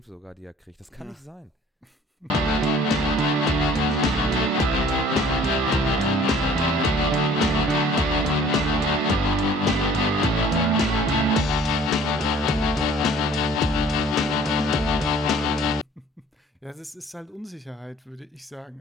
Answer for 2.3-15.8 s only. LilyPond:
<<
  \new Staff \with { instrumentName = "Overdriven electric guitar" } { \time 4/4 \key d \major \tempo 4 = 106 <d a d' fis'>4 <d a d' fis'>8 <d a d' fis'>8 <d a d' fis'>4 <d a d' fis'>8 <d a d' fis'>8 | <c e g c' g'>4 <c e g c' g'>8 <c e g c' g'>8 <c e g c' g'>4 <c e g c' g'>8 <c e g c' g'>8 | <d a d' fis'>4 <d a d' fis'>8 <d a d' fis'>8 <d a d' fis'>4 <d a d' fis'>8 <d a d' fis'>8 | <g, d g b d' g'>4 <g, d g b d' g'>8 <g, d g b d' g'>8 <a, e a cis' a'>4 <a, e a cis' a'>8 <a, e a cis' a'>8 |
<d d' fis' a'>8 <d d' fis' a'>8 <d d' fis' a'>8 <d d' fis' a'>8 <d d' fis' a'>8 <d d' fis' a'>8 <d d' fis' a'>8 <d d' fis' a'>8 | <d d' fis' a'>8 <d d' fis' a'>8 <d d' fis' a'>8 <d d' fis' a'>8 <d d' fis' a'>8 <d d' fis' a'>8 <d d' fis' a'>8 <d d' fis' a'>8 | }
  \new Staff \with { instrumentName = "Overdriven electric guitar" } { \clef bass \time 4/4 \key d \major <d fis a d'>4 <d fis a d'>8 <d fis a d'>8 <d fis a d'>4 <d fis a d'>8 <d fis a d'>8 | <c g c' e'>4 <c g c' e'>8 <c g c' e'>8 <c g c' e'>4 <c g c' e'>8 <c g c' e'>8 | <d fis a d'>4 <d fis a d'>8 <d fis a d'>8 <d fis a d'>4 <d fis a d'>8 <d fis a d'>8 | <g, d g b d'>4 <g, d g b d'>8 <g, d g b d'>8 <a, e a cis' e'>4 <a, e a cis' e'>8 <a, e a cis' e'>8 |
r1 | r1 | }
  \new Staff \with { instrumentName = "Picked electric bass" } { \clef bass \time 4/4 \key d \major d,8 d8 d,8 d8 d,8 d,8 b,,4 | c,4 c,8 c,8 c,8 g,8 c,8 e,8 | d,8 d8 d,8 d8 d,8 d,8 d,4 | g,,4 g,,8 g,,8 a,,8 e,8 a,,8 cis,8 |
d,4 d,8 d,8 d,8 d,8 d,4 | d,4 d,8 d,8 d,8 d,8 d,4 | }
  \new DrumStaff \with { instrumentName = "Drums" } \drummode { \time 4/4 <hh bd>8 hh8 <hh bd sn>8 hh8 <hh bd>8 hh16 sn16 <hh bd sn>8 hh8 | <hh bd>8 hh8 <hh bd sn>8 hh8 <hh bd>8 hh8 <hh bd sn>8 hh8 | <hh bd>8 hh8 <hh bd sn>8 hh8 <hh bd>8 hh8 <hh bd sn>8 hh8 | <hh bd>8 hh8 <hh bd sn>8 hh8 <hh bd>8 hh8 <hh bd sn>8 hh8 |
<cymc bd cymr>8 cymr8 <cymr sn>8 cymr8 <bd cymr>8 cymr8 <cymr sn>8 cymr8 | <bd cymr>8 cymr8 <cymr sn>8 cymr16 sn16 <bd cymr>8 cymr8 <cymr sn>8 cymr8 | }
>>